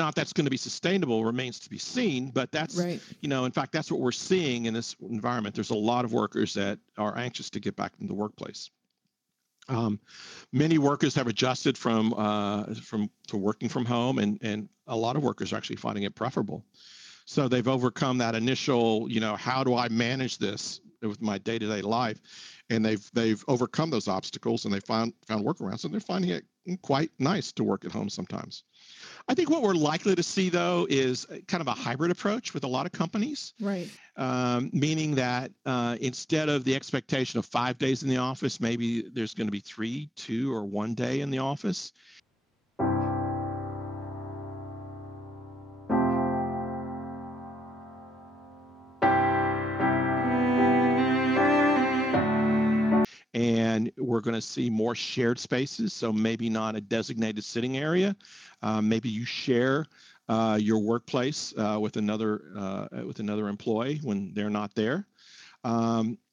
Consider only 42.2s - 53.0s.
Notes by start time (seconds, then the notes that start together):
42.79 C2 G2 G3 C4 E4 G4
45.89 F2 C3 A3 C4 F4 G4
49.02 C2 G2 G3 C4 E4 G4
49.80 C3 G3 E4 G4
50.19 B3
50.58 C3 G3 E4 G4
50.98 C4
51.36 G3 C4 D4 E4 G4
51.76 C4
52.13 D2 A2 F#3 A3 D4 F#4
52.91 F#3 A3 D4 F#4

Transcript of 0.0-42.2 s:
not that's going to be sustainable remains to be seen but that's right. you know in fact that's what we're seeing in this environment there's a lot of workers that are anxious to get back into the workplace um, many workers have adjusted from uh, from to working from home, and and a lot of workers are actually finding it preferable. So they've overcome that initial, you know, how do I manage this with my day-to-day life, and they've they've overcome those obstacles and they found found workarounds, and they're finding it quite nice to work at home sometimes. I think what we're likely to see, though, is kind of a hybrid approach with a lot of companies. Right. Um, meaning that uh, instead of the expectation of five days in the office, maybe there's going to be three, two, or one day in the office.